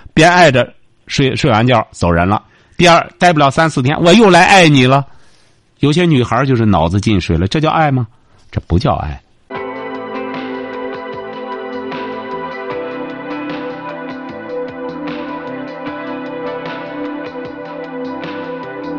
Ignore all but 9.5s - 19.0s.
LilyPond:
<<
  \new Staff \with { instrumentName = "Clean electric guitar" } { \time 4/4 \key a \minor \tempo 4 = 76 <c' g' a'>8 r16 <c' g' c''>16 r2. | <d' e' b'>8 r16 <d' e' b'>16 r2. | <d' e' b'>8 r16 <d' e' a'>16 r2. | }
  \new Staff \with { instrumentName = "Analog polysynth" } { \time 4/4 \key a \minor <a c' g' b''>2.~ <a c' g' b''>8 <a c' g' b'>8 | <e c' d' b'>2.~ <e c' d' b'>8 <e c' d' b'>8 | <e c' d' b'>2.~ <e c' d' b'>8 r8 | }
  \new Staff \with { instrumentName = "Fretless electric bass" } { \clef bass \time 4/4 \key a \minor a,,8 a,,16 a,,8 a,,16 r8 a,,16 r8 g,,16 a,,8 e,16 r16 | c,8 c,16 c,8 c,16 r8 a,16 r8 e,8. c16 r16 | c,8 c,16 c,8 c,16 r8 c,16 r8 g,,16 g,16 r16 c16 e,16 | }
  \new DrumStaff \with { instrumentName = "Drums" } \drummode { \time 4/4 <hh bd tamb>16 <hh tamb>16 hh16 <hh tamb>16 <hh sn tamb>16 <hh tamb>16 hh16 <hh bd tamb>16 <hh bd tamb>16 <hh sn tamb>16 hh16 <hh tamb>16 <hh sn tamb>16 <hh tamb>16 hh16 <hh tamb>16 | <hh bd tamb>16 <hh tamb>16 hh16 <hh tamb>16 <hh sn tamb>16 <hh tamb>16 hh16 <hh bd tamb>16 <hh bd tamb>16 <hh tamb>16 <hh bd>16 <hh tamb>16 <hh sn tamb>16 <hh tamb>16 hh16 <hh tamb>16 | <hh bd tamb>16 <hh tamb>16 hh16 <hh tamb>16 <hh sn tamb>16 <hh tamb>16 hh16 <hh bd tamb>16 <hh bd tamb>16 <hh sn tamb>16 hh16 <hh tamb>16 <hh sn tamb>16 <hh tamb>16 hh16 <hh tamb>16 | }
>>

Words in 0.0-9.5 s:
别爱着睡睡完觉走人了。第二，待不了三四天，我又来爱你了。有些女孩就是脑子进水了，这叫爱吗？这不叫爱，